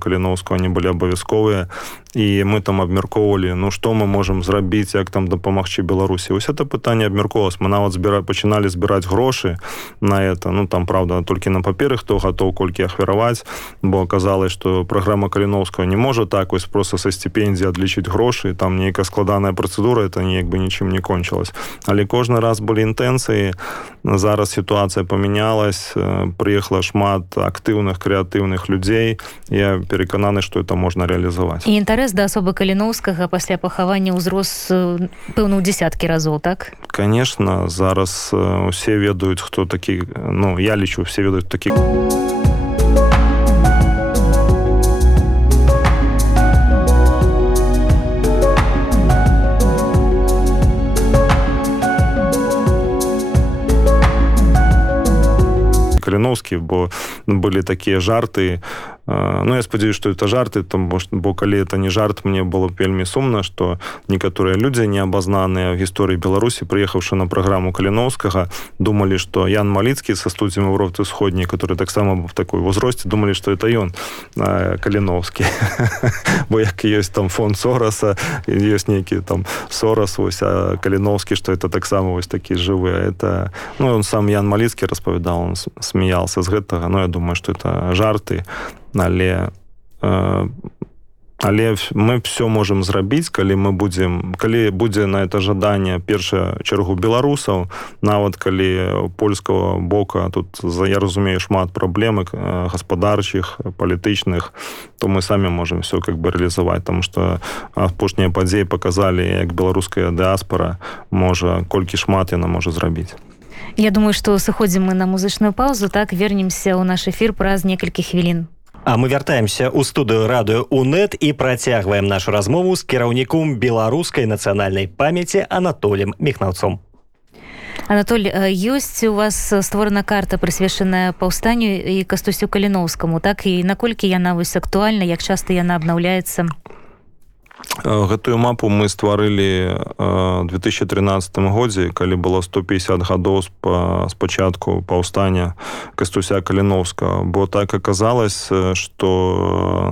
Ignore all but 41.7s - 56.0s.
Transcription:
Already playing: ambient pad A3 C#4 F#4 C#5 G#5
41.76 handpan F#4, kick, shaker
41.94 ambient pad E4, handpan F#4
42.10 shaker
42.28 shaker
42.44 kick, cajon bass, shaker
42.78 sub bass A1, handpan A4, cajon slap, shaker
42.96 handpan C#5, shaker
43.12 kick, clap, shaker
43.30 handpan C#4
43.47 cajon slap, mid tom, shaker
43.64 handpan F#5, cajon bass, shaker
43.81 kick, shaker
43.98 handpan C#5
44.14 sub bass G#1, handpan B4, mid tom, shaker
44.32 handpan C#5, shaker
44.48 ambient pad B3, handpan F#4, kick, shaker
44.61 ambient pad D#4
44.66 handpan F#4
44.80 ambient pad F#4, shaker
45.01 sub bass B1, shaker
45.17 ambient pad D#5, kick, shaker
45.50 handpan G#4, cajon slap, shaker
45.68 handpan C#5, cajon bass, shaker
45.85 sub bass G#1, kick, clap, shaker
46.02 handpan C#4
46.19 shaker
46.36 handpan F#5, cajon slap, shaker
46.53 sub bass B1, kick, shaker
46.71 handpan C#5, mid tom
46.87 sub bass B1, handpan B4, shaker
47.06 handpan C#5, shaker
47.21 sub bass F#1, ambient pad A3, handpan F#4, kick, shaker
47.39 handpan F#4
47.51 ambient pad C#4
47.56 shaker
47.74 shaker
47.89 cajon bass, kick, shaker
48.24 handpan A4, cajon slap, shaker
48.42 handpan C#5, shaker
48.58 kick, clap, shaker
48.76 handpan C#4
48.91 sub bass G#1, cajon slap, mid tom, shaker
49.09 handpan F#5, cajon bass, shaker
49.16 ambient pad C#5
49.26 kick, shaker
49.44 handpan C#5
49.60 handpan B4, mid tom, shaker
49.78 handpan C#5, shaker
49.94 sub bass F#1, handpan F#4, kick, shaker
50.11 handpan F#4
50.28 shaker
50.47 shaker
50.62 kick, shaker
50.96 handpan A4, cajon slap, shaker
51.14 handpan C#5, cajon bass, shaker
51.30 kick, clap, shaker
51.48 handpan C#4
51.64 shaker
51.82 handpan F#5, cajon slap, shaker
51.98 kick, shaker
52.16 handpan C#5, mid tom
52.32 handpan B4, shaker
52.50 handpan C#5, shaker
52.67 handpan F#4, kick, shaker
52.84 handpan F#4
52.93 ambient pad E4
53.01 shaker
53.19 shaker
53.35 kick, cajon bass, shaker
53.68 sub bass A1, handpan A4, cajon slap, shaker
53.86 handpan C#5, shaker
54.03 kick, clap, shaker
54.21 handpan C#4
54.37 cajon slap, mid tom, shaker
54.55 handpan F#5, cajon bass, shaker
54.71 kick, shaker
54.89 handpan C#5
55.05 sub bass G#1, handpan B4, mid tom, shaker
55.23 handpan C#5, shaker
55.38 ambient pad B3, handpan F#4, kick, shaker
55.57 handpan F#4
55.73 shaker
55.91 sub bass B1, shaker

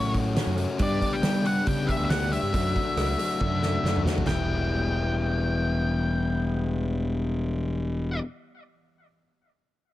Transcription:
Already playing: fingered electric bass A2, overdriven electric guitar F#3 A3 C#4 F#4, lead electric guitar C#5
0.14 kick, open hi-hat
0.36 overdriven electric guitar F#3 A3 C#4 F#4, snare, open hi-hat
0.46 fingered electric bass F#2
0.57 overdriven electric guitar A3 C#4 F#4, open hi-hat
0.78 fingered electric bass G2, overdriven electric guitar G3 B3 D4 G4, kick, open hi-hat
0.82 lead electric guitar D5
1.01 overdriven electric guitar B3 D4 G4, kick, open hi-hat
1.13 lead electric guitar G5
1.21 overdriven electric guitar G3 B3 D4 G4, fingered electric bass G3, snare, open hi-hat
1.45 overdriven electric guitar B3 D4 G4, lead electric guitar F#5, open hi-hat
1.66 fingered electric bass C#3, overdriven electric guitar G3 B3 D4 G4, lead electric guitar G5, kick, open hi-hat
1.88 lead electric guitar E5, kick, open hi-hat
1.99 fingered electric bass D2
2.05 lead electric guitar E5
2.09 overdriven electric guitar G3 B3 D4 G4, lead electric guitar F#5, snare, open hi-hat
2.31 overdriven electric guitar B3 D4 G4, lead electric guitar E5, open hi-hat
2.42 fingered electric bass G2
2.52 fingered electric bass F#2, overdriven electric guitar F#3 A3 D4 F#4, kick, open hi-hat
2.74 overdriven electric guitar A3 D4 F#4, kick, open hi-hat
2.96 fingered electric bass C#2, overdriven electric guitar F#3 A3 D4, cross-stick, open hi-hat
3.01 overdriven electric guitar F#4
3.18 overdriven electric guitar A3 D4 F#4, open hi-hat
3.40 fingered electric bass F#2, overdriven electric guitar F#3 A3 D4 F#4, kick, high tom
3.63 snare
3.83 fingered electric bass F#2, overdriven electric guitar F#3 A3 D4 F#4, snare
3.96 mid tom
4.05 fingered electric bass E2, overdriven electric guitar A3 D4 F#4, snare
4.18 floor tom
4.26 fingered electric bass E1, overdriven electric guitar E3 G3 B3, lead electric guitar G5, snare, floor tom
4.30 overdriven electric guitar E4

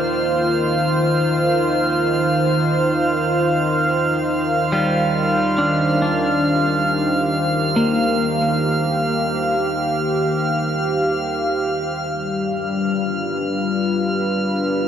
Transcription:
Already playing: analog synth pad D#3 A#3 F4 C5 F5, clean electric guitar D5 D6, synth texture F6
4.72 clean electric guitar G3 F4
5.58 clean electric guitar D4
6.02 clean electric guitar D4
6.48 analog synth pad G4
7.76 clean electric guitar A#3
12.07 analog synth pad G3, synth texture F6
12.40 analog synth pad D4
12.63 analog synth pad F4 B4

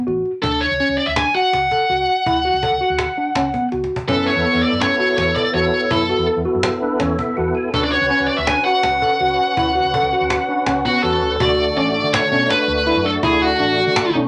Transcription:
0.07 fretless electric bass A1, tine electric piano F#4, cajon slap
0.25 cajon slap
0.43 fretless electric bass D2, tine electric piano D4, lead electric guitar A4, cajon bass
0.61 lead electric guitar C#5, cajon slap
0.71 fretless electric bass C#2
0.80 tine electric piano C#4, cajon slap
0.89 fretless electric bass C#2
0.98 lead electric guitar D5, cajon slap
1.07 fretless electric bass D2, lead electric guitar E5
1.16 tine electric piano D4, lead electric guitar G#5, cajon slap
1.35 tine electric piano F#4, lead electric guitar F#5, cajon slap
1.53 fretless electric bass C#2, cajon slap
1.71 tine electric piano A4, cajon bass
1.90 fretless electric bass C#2, tine electric piano F#4, cajon slap
2.08 cajon slap
2.26 fretless electric bass D2, tine electric piano E4, cajon bass
2.45 tine electric piano F#4, cajon slap
2.54 fretless electric bass C#2
2.63 tine electric piano A4, cajon bass
2.71 fretless electric bass C#2
2.81 tine electric piano F#4, cajon slap
2.90 fretless electric bass D2
2.99 cajon slap
3.17 tine electric piano D4, cajon slap
3.35 fretless electric bass C#2, tine electric piano C#4, cajon slap
3.54 tine electric piano B3, cajon bass
3.72 fretless electric bass C#2, tine electric piano F#4, cajon slap
3.84 cajon slap
3.91 cajon slap
3.96 cajon bass
4.08 fretless electric bass F#2, tonewheel organ B3 E4 A4, tine electric piano C#4, lead electric guitar A4, cajon bass
4.26 lead electric guitar C#5, cajon slap
4.36 fretless electric bass E2
4.45 tine electric piano B3, cajon slap
4.54 fretless electric bass E2
4.63 lead electric guitar D5, cajon slap
4.72 fretless electric bass F#2
4.81 tine electric piano C#4, lead electric guitar C#5, cajon slap
4.99 tine electric piano F#4, cajon slap
5.18 fretless electric bass E2, lead electric guitar C#5, cajon slap
5.36 tine electric piano A4, lead electric guitar D5, cajon bass
5.54 fretless electric bass E2, tine electric piano F#4, lead electric guitar C#5, cajon slap
5.73 cajon slap
5.91 fretless electric bass F#2, tine electric piano E4, lead electric guitar A4, cajon bass
6.08 tine electric piano F#4, cajon slap
6.18 fretless electric bass E2
6.27 tine electric piano A4, cajon slap
6.36 fretless electric bass E2
6.45 tine electric piano F#4, cajon slap
6.55 fretless electric bass F#2
6.63 cajon slap
6.82 tine electric piano D4, tonewheel organ B4, cajon slap
6.99 fretless electric bass E2, tine electric piano C#4, tonewheel organ C#5, cajon slap
7.18 tine electric piano B3, tonewheel organ E5, cajon bass
7.37 fretless electric bass E2, tine electric piano F#4, tonewheel organ F#5, cajon slap
7.55 tonewheel organ G#5, cajon slap
7.73 fretless electric bass D2, tonewheel organ C#4 F#4 B4, tine electric piano D4, lead electric guitar A4, cajon bass
7.84 lead electric guitar D5
7.92 lead electric guitar C#5, cajon slap
8.01 fretless electric bass C#2
8.11 tine electric piano C#4, cajon slap
8.20 fretless electric bass C#2
8.28 lead electric guitar D5, cajon slap
8.37 fretless electric bass D2, lead electric guitar E5
8.47 tine electric piano D4, lead electric guitar G#5, cajon slap
8.65 tine electric piano F#4, lead electric guitar F#5, cajon slap
8.83 fretless electric bass C#2, cajon slap
9.02 tine electric piano A4, cajon bass
9.20 fretless electric bass C#2, tine electric piano F#4, cajon slap
9.39 cajon slap
9.57 fretless electric bass D2, tine electric piano E4, cajon bass
9.75 tine electric piano F#4, cajon slap
9.85 fretless electric bass C#2
9.94 tine electric piano A4, cajon bass
10.03 fretless electric bass C#2
10.12 tine electric piano F#4, cajon slap
10.21 fretless electric bass D2
10.30 cajon slap
10.49 tine electric piano D4, cajon slap
10.66 fretless electric bass C#2, tine electric piano C#4, cajon slap
10.85 tine electric piano B3, lead electric guitar F#4, cajon bass
11.03 fretless electric bass E2, tine electric piano F#4, lead electric guitar A4, cajon slap
11.22 fretless electric bass D2, cajon slap
11.40 fretless electric bass D2, tonewheel organ A3 D4 F#4, tine electric piano F#4, lead electric guitar D5, cajon bass
11.59 cajon slap
11.77 fretless electric bass A1, tine electric piano C#4, lead electric guitar D5, cajon slap
11.95 tine electric piano D4, cajon slap
12.03 fretless electric bass D3
12.14 lead electric guitar C#5, cajon slap
12.32 fretless electric bass B2, tine electric piano C#4, cajon slap
12.50 tine electric piano D4, lead electric guitar B4, cajon slap
12.68 fretless electric bass D2, cajon slap
12.87 tine electric piano E4, cajon slap
12.96 fretless electric bass F#2
13.05 tine electric piano D4, lead electric guitar A4, cajon slap
13.23 fretless electric bass D2, tine electric piano E4, lead electric guitar G#4, cajon bass
13.41 lead electric guitar F#4, cajon slap
13.60 fretless electric bass A1, tine electric piano D4, cajon slap
13.78 tine electric piano F#4, cajon slap
13.87 fretless electric bass D3
13.96 cajon slap
14.15 fretless electric bass B2, tine electric piano C#4, cajon slap

